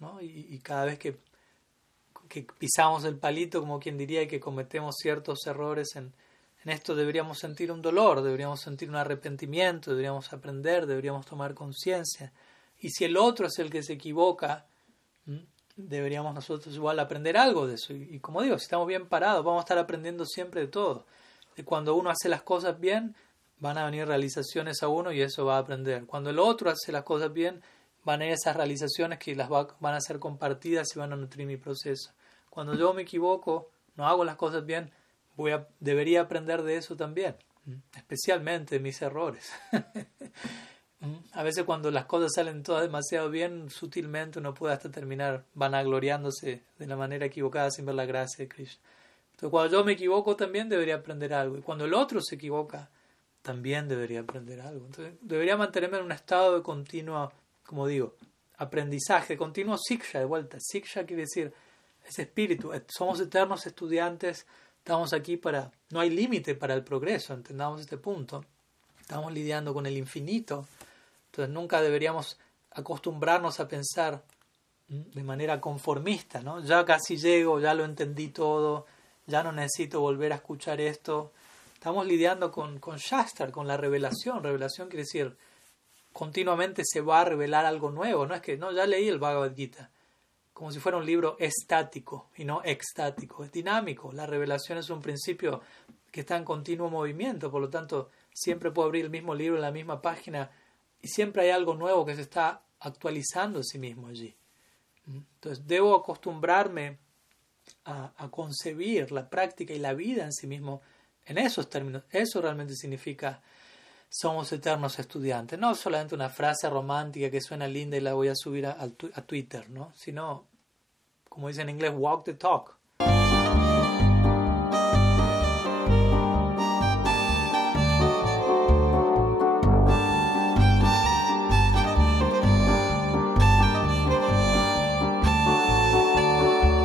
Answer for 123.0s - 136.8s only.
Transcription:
123.00 123.12 F3 medium
123.06 123.35 G1 loud
123.06 123.47 D5 loud
123.30 123.75 G3 medium
123.30 123.47 A#3 medium
123.30 123.48 D4 medium
123.30 123.48 G4 medium
123.46 123.55 D#5 medium
123.52 123.81 D2 loud
123.57 123.84 D#5 loud
123.76 124.06 G3 medium
123.76 123.94 A#3 medium
123.76 123.94 D4 soft
123.76 123.95 G4 medium
123.83 124.03 D5 medium
124.00 124.28 G1 loud
124.24 124.70 G3 medium
124.24 124.41 A#3 medium
124.24 124.41 D4 medium
124.24 124.41 G4 medium
124.47 124.61 D2 medium
124.71 125.15 G3 medium
124.71 124.88 A#3 soft
124.71 124.88 D4 soft
124.71 124.89 G4 soft
124.71 124.97 D#5 loud
124.93 125.22 G1 loud
124.93 125.20 D5 medium
125.16 125.63 G3 medium
125.16 125.35 A#3 medium
125.16 125.35 D4 medium
125.16 125.35 G4 medium
125.16 125.45 D#5 loud
125.40 125.55 D2 medium
125.40 125.67 D5 medium
125.64 126.10 G3 medium
125.64 125.82 A#3 soft
125.64 125.82 D4 medium
125.64 125.82 G4 medium
125.64 125.88 C5 medium
125.86 126.15 G1 loud
125.86 126.33 A#4 medium
126.11 126.55 G3 medium
126.11 126.29 A#3 medium
126.11 126.29 D4 medium
126.11 126.29 G4 medium
126.34 126.49 D2 medium
126.56 127.03 G3 medium
126.56 126.75 A#3 medium
126.56 126.76 D4 medium
126.56 126.76 G4 medium
126.56 126.81 A#5 medium
126.81 127.09 G1 loud
126.81 126.93 G5 loud
127.04 127.50 G3 medium
127.04 127.22 A#3 medium
127.04 127.22 D4 medium
127.04 127.23 G4 medium
127.04 127.55 A5 loud
127.28 127.43 D2 medium
127.51 127.82 G3 medium
127.51 127.69 A#3 medium
127.51 127.69 D4 soft
127.51 127.70 G4 soft
127.51 127.75 G5 loud
127.75 128.04 D2 loud
127.75 128.03 D5 loud
127.99 128.45 F#3 medium
127.99 128.17 A3 medium
127.99 128.17 D4 medium
127.99 128.17 F#4 medium
127.99 128.24 D#5 medium
128.22 128.37 A1 medium
128.22 128.39 D5 medium
128.41 129.06 C5 medium
128.46 128.91 F#3 medium
128.46 128.64 A3 medium
128.46 128.64 D4 soft
128.46 128.64 F#4 medium
128.68 128.97 D2 loud
128.93 129.38 F#3 medium
128.93 129.10 A3 medium
128.93 129.10 D4 medium
128.93 129.11 F#4 medium
129.16 129.30 A1 medium
129.39 129.69 F#3 medium
129.39 129.57 A3 medium
129.39 129.57 D4 medium
129.39 129.57 F#4 medium
129.63 129.91 G1 loud
129.86 130.32 G3 medium
129.86 130.04 A#3 medium
129.86 130.04 D4 medium
129.86 130.05 G4 medium
129.86 130.54 A5 loud
130.09 130.24 D2 medium
130.33 130.80 G3 medium
130.33 130.50 A#3 medium
130.33 130.51 D4 medium
130.33 130.51 G4 medium
130.56 130.85 G1 loud
130.56 130.80 G5 loud
130.81 131.26 G3 medium
130.81 130.98 A#3 medium
130.81 130.98 D4 medium
130.81 130.98 G4 medium
130.81 131.08 A5 loud
131.03 131.17 D2 medium
131.03 131.28 A#5 loud
131.28 131.56 G3 medium
131.28 131.44 A#3 medium
131.28 131.45 D4 medium
131.28 131.45 G4 medium
131.49 131.78 G1 loud
131.49 131.73 A5 loud
131.74 132.19 G3 medium
131.74 131.91 A#3 medium
131.74 131.91 D4 medium
131.74 131.91 G4 medium
131.74 131.85 G5 loud
131.86 131.96 D#5 medium
131.96 132.25 D2 medium
131.96 132.22 D5 medium
132.20 132.65 G3 medium
132.20 132.37 A#3 medium
132.20 132.37 D4 soft
132.20 132.38 G4 medium
132.20 132.32 C5 loud
132.33 132.43 C5 medium
132.43 132.71 G1 loud
132.43 133.09 D5 loud
132.67 133.12 G3 medium
132.67 132.84 A#3 medium
132.67 132.84 D4 medium
132.67 132.84 G4 medium
132.89 133.17 D2 medium
133.13 133.57 G3 medium
133.13 133.30 A#3 medium
133.13 133.30 D4 medium
133.13 133.31 G4 medium
133.36 133.64 G1 loud
133.36 133.64 A5 loud
133.58 134.04 G3 medium
133.58 133.76 A#3 medium
133.58 133.76 D4 medium
133.58 133.77 G4 medium
133.63 133.76 G5 loud
133.75 133.85 D#5 medium
133.83 134.11 D2 loud
133.83 134.07 D5 loud
134.05 134.52 G3 medium
134.05 134.23 A#3 medium
134.05 134.23 D4 medium
134.05 134.23 G4 medium
134.09 134.19 C5 medium
134.21 134.23 C5 medium
134.21 134.27 D5 medium
134.26 134.57 G1 loud
134.26 134.31 C5 medium
134.30 135.00 D5 loud
134.53 134.99 G3 medium
134.53 134.70 A#3 medium
134.53 134.70 D4 medium
134.53 134.70 G4 medium
134.75 135.04 D2 medium
135.01 135.28 G3 medium
135.01 135.17 A#3 medium
135.01 135.17 D4 medium
135.01 135.17 G4 medium
135.22 135.50 D2 loud
135.22 136.19 A5 loud
135.46 135.91 F#3 medium
135.46 135.63 A3 medium
135.46 135.63 D4 medium
135.46 135.63 F#4 medium
135.68 135.96 A1 medium
135.92 136.37 F#3 medium
135.92 136.09 A3 medium
135.92 136.09 D4 medium
135.92 136.10 F#4 medium
136.15 136.43 D2 loud
136.15 136.85 D5 loud
136.39 136.85 F#3 medium
136.39 136.55 A3 medium
136.39 136.56 D4 medium
136.39 136.56 F#4 medium
136.62 136.85 D2 loud

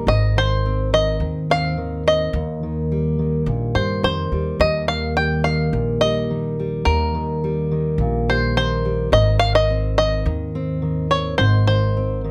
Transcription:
0.00 0.35 D#3 medium
0.07 1.16 G#1 medium
0.07 2.30 G#2 medium
0.07 0.37 D#5 medium
0.36 0.92 D#3 medium
0.36 0.89 C5 medium
0.66 1.49 C4 medium
0.93 1.20 D#3 medium
0.93 1.51 D#5 medium
1.20 2.29 D#2 medium
1.20 1.76 D#3 medium
1.50 2.06 C4 soft
1.50 2.03 F5 medium
1.77 2.62 D#3 medium
2.07 2.31 C4 medium
2.07 4.29 D#5 medium
2.33 3.42 D#2 medium
2.33 4.59 D#2 medium
2.63 3.18 D#3 medium
2.92 3.75 G3 medium
3.19 4.03 D#3 medium
3.46 3.73 A#1 medium
3.46 4.03 A#2 medium
3.75 4.00 G2 medium
3.75 4.31 G3 soft
3.75 4.03 C5 medium
4.03 4.29 F2 medium
4.03 4.87 D#3 medium
4.03 4.62 C5 medium
4.32 4.57 D#2 medium
4.32 5.17 G3 medium
4.60 5.69 D#2 medium
4.60 6.85 D#2 medium
4.60 4.88 D#5 medium
4.88 5.45 D#3 medium
4.88 5.16 F5 medium
5.17 6.01 G3 medium
5.17 5.44 G5 medium
5.44 6.29 D#3 medium
5.44 6.01 F5 medium
5.73 6.82 A#1 medium
5.73 6.30 A#2 medium
6.01 6.58 G3 medium
6.01 6.89 D#5 medium
6.30 7.13 D#3 medium
6.59 7.43 G3 medium
6.85 7.95 D#2 medium
6.85 9.12 D#2 medium
6.85 7.95 A#4 medium
7.15 7.70 D#3 soft
7.44 8.28 G3 medium
7.71 8.55 D#3 medium
7.98 9.08 A#1 medium
7.98 8.57 A#2 medium
8.29 8.84 G3 medium
8.29 8.55 C5 medium
8.56 9.40 D#3 medium
8.56 9.09 C5 medium
8.85 9.13 G3 medium
9.12 10.22 G#1 medium
9.12 11.36 G#2 medium
9.12 9.39 D#5 medium
9.39 9.96 D#3 medium
9.39 9.53 F5 loud
9.55 9.97 D#5 medium
9.70 10.54 C4 medium
9.98 10.25 D#3 medium
9.98 11.07 D#5 medium
10.26 11.35 D#2 medium
10.26 10.81 D#3 medium
10.55 11.10 C4 medium
10.82 11.66 D#3 medium
11.11 11.36 C4 medium
11.11 11.37 C#5 medium
11.38 12.31 G#1 medium
11.38 12.31 G#2 medium
11.38 11.66 C5 medium
11.67 12.23 D#3 soft
11.67 12.20 C5 medium
11.97 12.31 C4 medium
12.24 12.31 D#3 medium

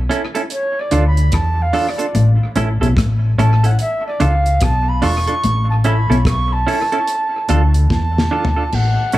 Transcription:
0.09 0.21 C#4 loud
0.09 0.22 E4 loud
0.09 0.22 A4 loud
0.09 closed hi-hat medium
0.35 0.41 C#4 soft
0.35 0.41 E4 medium
0.35 0.41 A4 medium
0.35 closed hi-hat medium
0.50 0.81 C#5 medium
0.50 closed hi-hat medium
0.80 1.07 D5 medium
0.91 1.30 D2 medium
0.91 1.17 D3 medium
0.91 1.03 D4 medium
0.91 1.04 F4 medium
0.91 1.04 A4 loud
0.91 closed hi-hat medium
1.07 1.36 B5 loud
1.17 closed hi-hat medium
1.32 1.71 E2 loud
1.32 1.58 E3 medium
1.32 1.64 A5 loud
1.32 kick loud
1.32 cross-stick loud
1.32 closed hi-hat loud
1.62 1.91 F5 medium
1.73 1.85 D4 medium
1.73 1.86 F4 medium
1.73 1.86 A4 loud
1.73 open hi-hat medium
1.90 2.30 D5 medium
1.98 2.05 D4 medium
1.98 2.05 F4 medium
1.98 2.05 A4 medium
1.98 closed hi-hat medium
2.15 2.38 A1 loud
2.15 2.30 A2 medium
2.15 closed hi-hat medium
2.56 2.79 A1 loud
2.56 2.72 A2 medium
2.56 2.68 C#4 medium
2.56 2.68 E4 medium
2.56 2.68 A4 medium
2.56 closed hi-hat medium
2.81 2.96 B1 loud
2.81 2.91 B2 medium
2.81 2.88 C#4 medium
2.81 2.87 E4 medium
2.81 2.87 A4 medium
2.81 closed hi-hat medium
2.97 3.35 A1 medium
2.97 3.22 A2 medium
2.97 kick loud
2.97 cross-stick loud
2.97 closed hi-hat medium
3.38 3.76 A1 medium
3.38 3.63 A2 medium
3.38 3.50 C#4 medium
3.38 3.50 E4 medium
3.38 3.51 A4 loud
3.38 3.67 A5 medium
3.38 closed hi-hat medium
3.64 3.70 C#4 medium
3.64 3.70 E4 medium
3.64 3.69 A4 medium
3.64 3.80 F#5 medium
3.64 closed hi-hat medium
3.79 4.04 E5 loud
3.79 closed hi-hat medium
4.07 4.23 D5 medium
4.20 4.58 C#2 medium
4.20 4.45 C#3 loud
4.20 4.32 D4 medium
4.20 4.32 F4 medium
4.20 4.33 A4 medium
4.20 4.65 F5 loud
4.20 closed hi-hat loud
4.46 closed hi-hat medium
4.61 5.00 B1 loud
4.61 4.86 B2 medium
4.61 4.90 A5 loud
4.61 kick loud
4.61 cross-stick loud
4.61 closed hi-hat loud
4.89 5.05 B5 loud
5.02 5.26 E1 medium
5.02 5.18 E2 medium
5.02 5.14 D4 medium
5.02 5.14 F4 medium
5.02 5.15 A4 medium
5.02 5.69 C#6 loud
5.02 open hi-hat medium
5.27 5.34 D4 medium
5.27 5.34 F4 medium
5.27 5.33 A4 medium
5.27 closed hi-hat medium
5.44 6.06 A1 loud
5.44 5.69 A2 medium
5.44 closed hi-hat medium
5.70 5.76 A5 medium
5.84 5.96 C#4 medium
5.84 5.97 E4 medium
5.84 5.97 A4 medium
5.84 6.24 B5 medium
5.84 closed hi-hat medium
6.10 6.63 B1 medium
6.10 6.35 B2 medium
6.10 6.16 C#4 medium
6.10 6.16 E4 medium
6.10 6.16 A4 medium
6.10 closed hi-hat medium
6.25 6.54 C#6 loud
6.25 kick loud
6.25 cross-stick loud
6.25 closed hi-hat medium
6.53 7.75 A5 loud
6.67 6.79 C#4 medium
6.67 6.79 E4 loud
6.67 6.79 A4 medium
6.67 open hi-hat medium
6.92 6.98 C#4 medium
6.92 6.98 E4 medium
6.92 6.98 A4 medium
6.92 closed hi-hat medium
7.08 closed hi-hat medium
7.49 7.87 D2 loud
7.49 7.74 D3 medium
7.49 7.61 D4 medium
7.49 7.61 F4 medium
7.49 7.61 A4 medium
7.49 closed hi-hat medium
7.74 closed hi-hat medium
7.90 8.28 E2 loud
7.90 8.15 E3 medium
7.90 8.76 A5 loud
7.90 kick loud
7.90 snare medium
8.18 snare medium
8.31 8.43 D4 medium
8.31 8.43 F4 medium
8.31 8.44 A4 loud
8.45 floor tom loud
8.56 8.63 D4 medium
8.56 8.63 F4 medium
8.56 8.62 A4 medium
8.72 8.96 A1 loud
8.72 9.17 F#5 loud
8.72 crash medium
9.12 9.17 A1 medium
9.12 9.17 C#4 medium
9.12 9.17 E4 medium
9.12 9.17 A4 medium
9.12 closed hi-hat medium

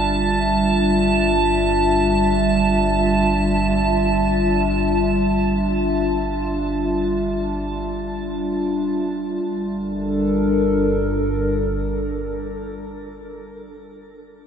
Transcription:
0.00 9.38 G1 medium
0.00 9.41 G3 medium
0.00 9.41 D4 medium
0.00 9.42 F4 medium
0.00 9.41 E5 medium
0.00 9.43 A5 medium
9.42 11.84 G1 medium
9.42 12.43 G3 medium
9.55 12.55 D4 medium
9.67 12.68 A4 medium
9.81 12.81 A#4 medium

